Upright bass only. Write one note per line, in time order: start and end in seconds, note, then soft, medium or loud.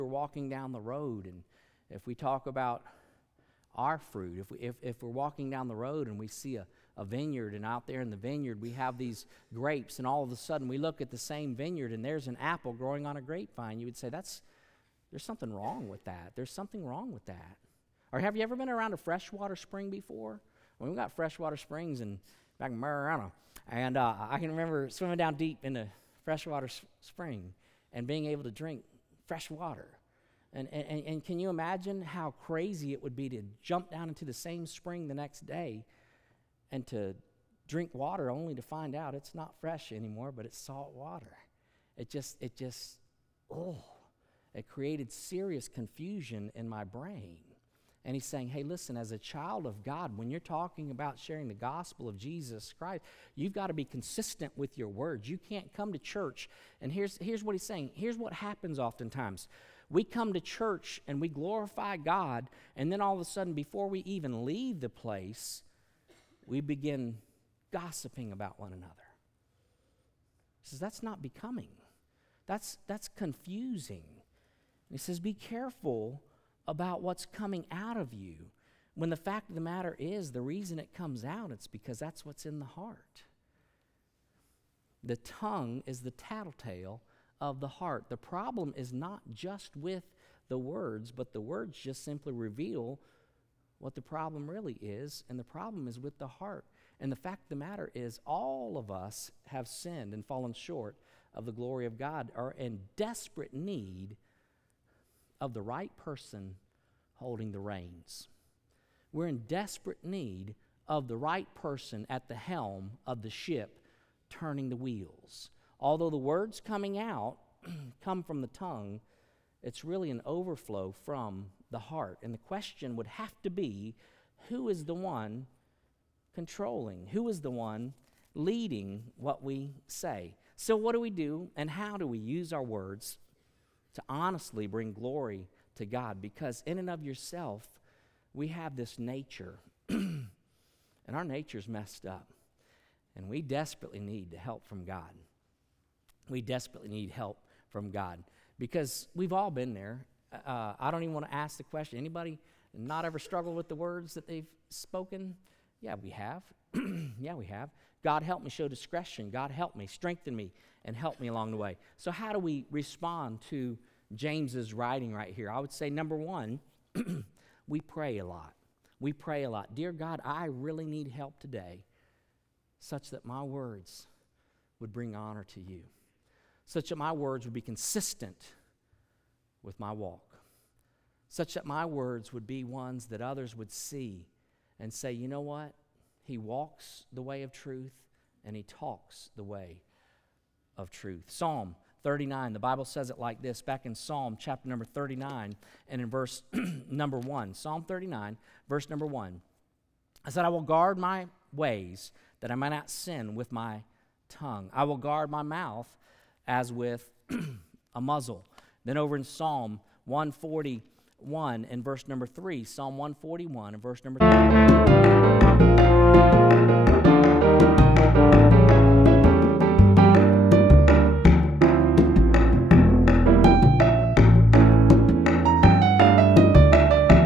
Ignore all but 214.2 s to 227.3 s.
214.20 214.81 D2 medium
214.87 215.38 A1 medium
215.42 216.27 A#1 medium
216.32 216.83 A#2 medium
216.87 217.72 D#2 medium
217.78 218.29 A#1 medium
218.33 219.18 A1 medium
219.23 219.75 E2 medium
219.78 220.64 G2 medium
220.70 221.21 D2 medium
221.24 222.10 D2 medium
222.16 222.50 A1 loud
222.53 222.69 F1 medium
222.71 223.56 E1 medium
223.62 224.13 A#1 medium
224.17 225.03 A1 medium
225.09 225.59 E2 medium
225.63 226.49 G2 medium
226.55 227.06 D2 medium
227.10 227.26 D2 medium